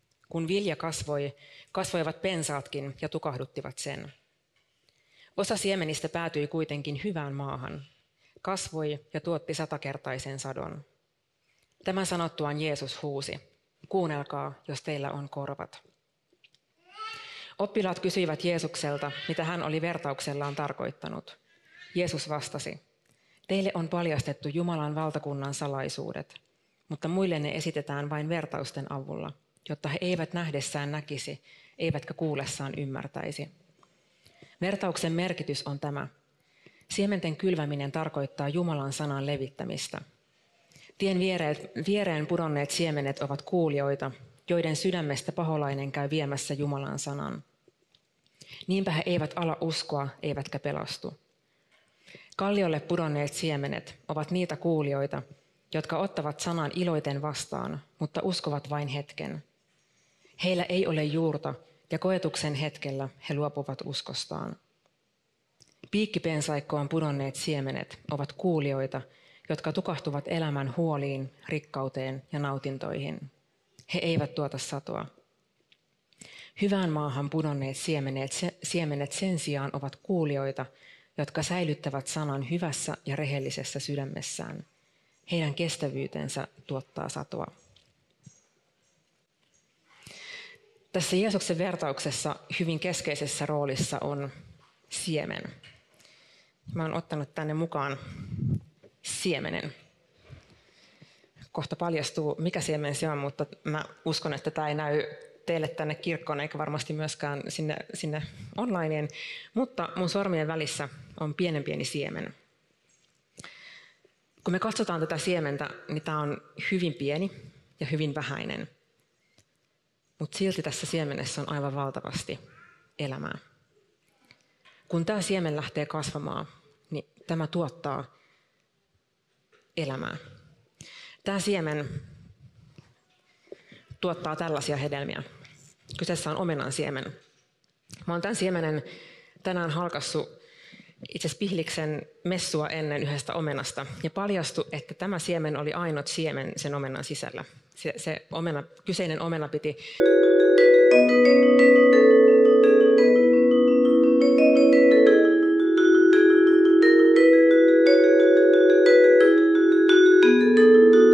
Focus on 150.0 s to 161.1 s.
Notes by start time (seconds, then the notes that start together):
Already playing: E4 F#4 G#4 B4 C#5
150.06 G#4
150.23 F#4
150.40 G#4
150.58 F#4 B4
150.74 G#4
150.91 B3 D#5
151.09 D#4 B4
151.25 C#4 C#5
151.43 D#4
151.59 C#4 B4
151.76 D#4
151.93 C#4 A4
152.11 D#4
152.28 C#4
152.45 D#4
152.63 C#4 G#4
152.81 D#4
152.98 B3 B4
153.16 E4
153.33 C#4
153.51 D#4
153.68 C#4
153.85 E4
154.04 C#4
154.20 E4 C#5
154.38 C#4 D#5
154.55 E4 C#5
154.73 C#4 B4
154.91 E4 A4
155.07 E4 G#4
155.25 E4
155.43 E4
155.60 F#4
155.77 E4 F#4
155.95 E4
156.13 E4 G#4
156.30 E4
156.47 E4
156.65 E4
156.82 E4 A#4
156.99 E4
157.16 E4 B4
157.33 G#4
157.51 F#4
157.68 G#4
157.86 F#4 C#5
158.04 G#4
158.20 F#4
158.37 G#4
158.54 F#4
158.70 G#4
158.86 F#4 B4
159.04 G#4
159.21 E4 G#4
159.38 G#4
159.55 F#4
159.72 G#4
159.89 F#4
160.06 G#4
160.23 B3 G#4
160.41 A4
160.57 D#4 A4
160.74 E4
160.93 D#4 F#4